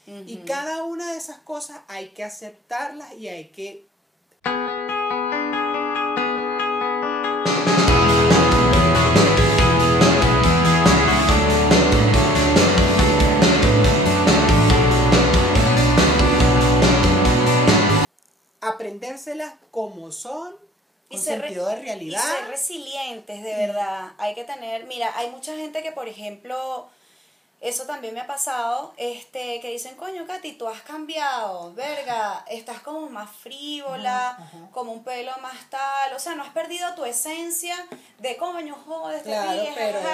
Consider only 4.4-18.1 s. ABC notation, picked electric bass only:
X:1
M:4/4
L:1/8
Q:1/4=141
K:Emix
V:1 name="Picked electric bass" clef=bass
z8 | z8 | E,,,3 B,,, E,, E,,, G,,, G,,, | E,,,3 B,,, E,, E,, C,, C,, |
D,,3 A,, D, D,, F,, F,, | D,,3 A,, D, F,, D,, A,,, | B,,,3 F,, B,, B,,, D,, D,, | B,,,3 F,, B,, B,, G,, G,,, |]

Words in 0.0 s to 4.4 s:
Y cada una de esas cosas hay que aceptarlas y hay que